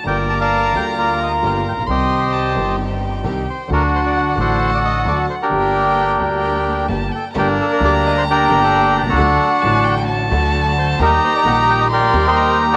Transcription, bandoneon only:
\new Staff \with { instrumentName = "Bandoneon" } { \time 4/4 \key g \minor \tempo 4 = 132 << { g''8 a''16 a''8. g''8 d''8 ees''8 f''8 g''16 f''16 | ees''2 r4. c''8 | bes'8 c''16 d''16 fis''16 d''16 c''8. d''16 ees''8 d''8 c''16 bes'16~ | bes'2. r8 a'8 |
g'8 a'16 bes'16 d''8 ees''16 c''16 bes'8. a'8. g'16 a'16~ | a'8. r2 r8. c''8 | bes'8 c''16 d''16 fis''8 g''16 ees''16 d''8. c''8. bes'16 d''16 | } \\ { <bes' d''>8. <d'' f''>4~ <d'' f''>16 <f' bes'>2 | <g' c''>2 r2 | <d' fis'>4. <fis' a'>2 r16 <d' g'>16~ | <d' g'>2. r4 |
<bes d'>2 <d' g'>8. d'4 <d' fis'>16~ | <d' fis'>4.~ <d' fis'>16 r2 r16 | <ees' g'>2 <g' bes'>8. <ees' g'>4 <fis' a'>16 | } >> }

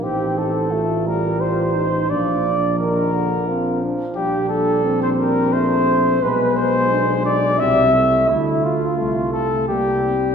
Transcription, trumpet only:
\new Staff \with { instrumentName = "Trumpet" } { \time 3/4 \key bes \major \tempo 4 = 87 g'8 a'4 bes'8 c''4 | d''4 bes'4. r8 | \key g \dorian g'8 a'8. c''16 bes'8 c''4 | b'8 c''4 d''8 e''4 |
e'8 f'4 a'8 g'4 | }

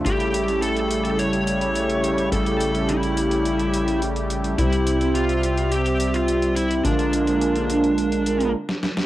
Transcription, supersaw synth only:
\new Staff \with { instrumentName = "Supersaw synth" } { \clef bass \time 4/4 \key a \phrygian \tempo 4 = 106 << { <g g'>1~ | <g g'>1~ | <g g'>1 | <f f'>2. r4 | } \\ { <cis a e'>1~ | <cis a e'>1 | <c e''>1 | <d aes bes>2. r4 | } >> }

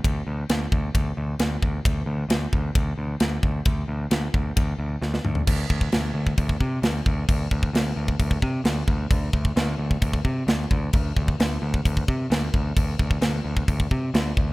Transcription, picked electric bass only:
\new Staff \with { instrumentName = "Picked electric bass" } { \clef bass \time 4/4 \key c \mixolydian \tempo 4 = 132 d,8 d,8 d,8 d,8 d,8 d,8 d,8 d,8 | d,8 d,8 d,8 d,8 d,8 d,8 d,8 d,8 | d,8 d,8 d,8 d,8 d,8 d,8 d,8 d,8 | d,8 d,8 d,8 d,8 d,8 c8 d,8 d,8 |
d,8 d,8 d,8 d,8 d,8 c8 d,8 d,8 | d,8 d,8 d,8 d,8 d,8 c8 d,8 d,8 | d,8 d,8 d,8 d,8 d,8 c8 d,8 d,8 | d,8 d,8 d,8 d,8 d,8 c8 d,8 d,8 | }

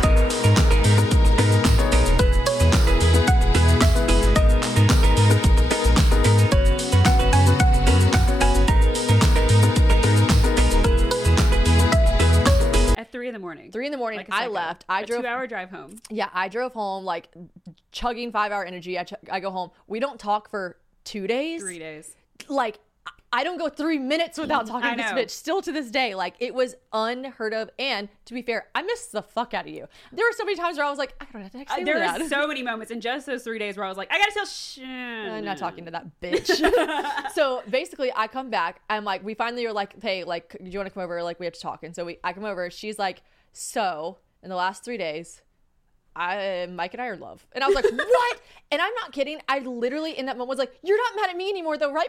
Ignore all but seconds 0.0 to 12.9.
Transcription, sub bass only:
\new Staff \with { instrumentName = "Sub bass" } { \clef bass \time 4/4 \key gis \minor \tempo 4 = 111 gis,,8 r16 gis,16 r16 gis,,16 gis,8 r16 gis,,16 gis,8 gis,16 r16 ais,,16 dis,,16 | e,,8 r16 e,16 r16 e,,16 e,8 r16 e,,16 e,8 e,16 r16 fis,,16 g,,16 | gis,,8 r16 gis,16 r16 gis,,16 gis,8 gis,,16 ais,,16 r16 ais,,16 gis,,16 gis,,16 gis,8 | fis,,8 r16 fis,16 r16 fis,,16 fis,8 r16 fis,,16 fis,8 fis,16 r16 fis,,16 g,,16 |
gis,,8 r16 gis,16 r16 gis,,16 gis,8 r16 gis,,16 gis,8 gis,16 r16 ais,,16 dis,,16 | e,,8 r16 e,16 r16 e,,16 e,8 r16 e,,16 e,8 e,16 r16 fis,,16 g,,16 | }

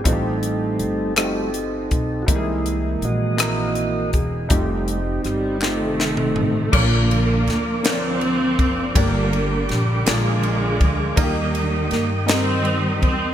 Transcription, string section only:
\new Staff \with { instrumentName = "String section" } { \clef bass \time 6/8 \key bes \major \tempo 4. = 54 << { r2. | r2. | r4 g8 a4. | bes4. c'4. |
bes4 g8 aes4. | bes4 bes8 c'4 c'8 | } \\ { r2. | r2. | r4. <c ees>4. | <d f>4. f4. |
<d g>4. <d f>4. | <ees g>4. <ees g>4. | } >> }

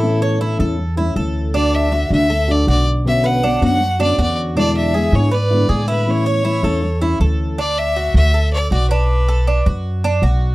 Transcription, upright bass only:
\new Staff \with { instrumentName = "Upright bass" } { \clef bass \time 4/4 \key b \minor \tempo 4 = 159 a,4. e,4. d,4~ | d,4. d,4. b,,4~ | b,,4. fis,4. e,4~ | e,4. gis,4. a,4~ |
a,4. e,4. d,4~ | d,4. d,4. b,,4~ | b,,4. fis,4. b,,4 | }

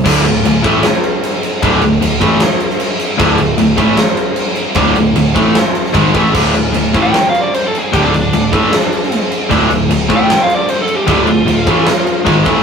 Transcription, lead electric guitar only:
\new Staff \with { instrumentName = "Lead electric guitar" } { \time 4/4 \key d \minor \tempo 4 = 152 r1 | r1 | r1 | r1 |
r4 \tuplet 3/2 { r4 g''8~ g''8 f''8 d''8 c''8 a'8 gis'8 } | \tuplet 3/2 { g'8 d'4~ } d'2~ d'8 r8 | r4 \tuplet 3/2 { r4 g''8~ g''8 f''8 d''8 c''8 a'8 g'8 } | \tuplet 3/2 { g'8 f'4~ } f'2~ f'8 r8 | }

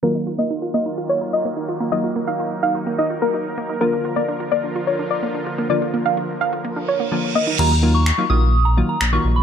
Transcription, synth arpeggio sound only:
\new Staff \with { instrumentName = "Synth arpeggio sound" } { \time 4/4 \key ees \minor \tempo 4 = 127 bes16 ees'16 f'16 bes16 ees'16 f'16 bes16 ees'16 f'16 r16 ees'16 r16 bes16 ees'16 f'16 bes16 | ees'16 f'16 bes16 ees'16 f'16 r16 ees'16 f'16 bes16 ees'16 f'16 bes16 ees'16 r16 bes16 ees'16 | bes16 d'16 f'16 bes16 d'16 f'16 bes16 d'16 f'16 r16 d'16 r16 bes16 d'16 f'16 bes16 | d'16 f'16 bes16 d'16 f'16 r16 d'16 f'16 bes16 d'16 f'16 bes16 d'16 r16 bes16 ees'16 |
r1 | }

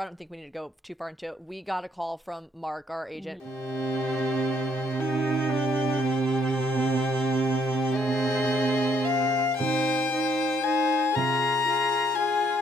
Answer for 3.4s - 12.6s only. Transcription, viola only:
\new Staff \with { instrumentName = "Viola" } { \time 6/8 \key c \minor \tempo 4. = 39 c'4. ees'8 d'8 c'8~ | c'4. c'4. | ees'8 ees'8 ees'8 f'8 f'8 f'8 | }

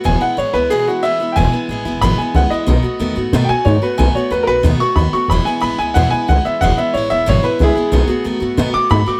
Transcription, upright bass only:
\new Staff \with { instrumentName = "Upright bass" } { \clef bass \time 4/4 \key e \major \tempo 4 = 183 e,,8 r8 a,,8 cis,8 r2 | e,,8 r8 a,,8 e,,8 gis,,8 r8 cis,8 r8 | b,,8 r8 e,8 gis,8 b,8 r8 gis,8 r8 | b,,8 r8 e,8 b,,8 dis,8 r8 dis,8 r8 |
e,,8 r8 a,,8 cis,8 e,8 r8 cis,8 r8 | e,,8 r8 a,,8 e,,8 gis,,8 r8 cis,8 r8 | b,,8 r8 e,8 gis,8 b,8 r8 gis,8 r8 | }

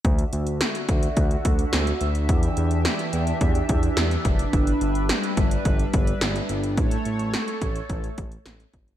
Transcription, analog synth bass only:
\new Staff \with { instrumentName = "Analog synth bass" } { \clef bass \time 4/4 \key d \major \tempo 4 = 107 d,8 d,8. r16 d,8 d,8 d,8 d,8 d,8 | e,8 e,8. r16 e,8 e,8 e,8 e,8 fis,,8 | g,,8 g,,8. r16 g,,8 g,,8 g,,8 g,,8 g,,8 | a,,8 a,,8. r16 a,,8 a,,8 a,,8 a,,8 g,,8 | }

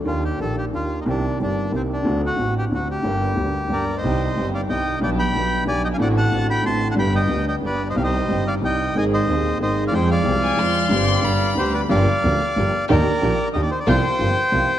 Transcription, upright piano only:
\new Staff \with { instrumentName = "Upright piano" } { \clef bass \time 3/4 \key g \minor \tempo 4 = 183 <ees, ees bes d' g'>4 <bes,, bes, ees bes d' g'>4 <ees, ees bes d' g'>4 | <c, c ees bes c' g'>4 <g,, g, ees bes c' g'>4 <c, c ees bes c' g'>4 | <d, d a c' fis'>4 <a,, a, d a c' fis'>4 <d, d a c' fis'>4 | <g,, g, d g bes g'>4 <d, d g bes g'>4 <g,, g, d g bes g'>4 |
\key c \minor <c, c ees g c' g'>4 <g,, g, ees g c' g'>4 <c, c ees g c' g'>4 | <b,, b, d g b g'>4 <b,, b, d g b g'>4 <b,, b, d g b g'>4 | <a,, a, d a c' fis'>4 <a,, a, d a c' fis'>4 <a,, a, d a c' fis'>4 | <g,, g, d g b g'>4 <d, d g b g'>4 <g,, g, d g b g'>4 |
<c, c ees g c' g'>4 <g,, g, ees g c' g'>4 <c, c ees g c' g'>4 | <aes,, aes, ees bes c' aes'>4 <ees,, ees, ees bes c' aes'>4 <aes,, aes, ees bes c' aes'>4 | <f, f aes c' aes'>4 <c, c f aes c' aes'>4 <f, f aes c' aes'>4 | <g,, g, d g c' g'>4 <g,, g, d g b>4 <d, d g b g'>4 |
\key g \minor <g,, g, f bes d' g'>8 r8 <d, d f bes d' g'>8 r8 <g,, g, f bes d' g'>8 r8 | <ees, ees bes d' g'>8 r8 <bes,, bes, ees bes d' g'>8 r8 <ees, ees bes d' g'>8 r8 | <c, c f bes c' g'>8 r8 <g,, g, f bes c' g'>8 r8 <c, c f bes c' g'>8 r8 | }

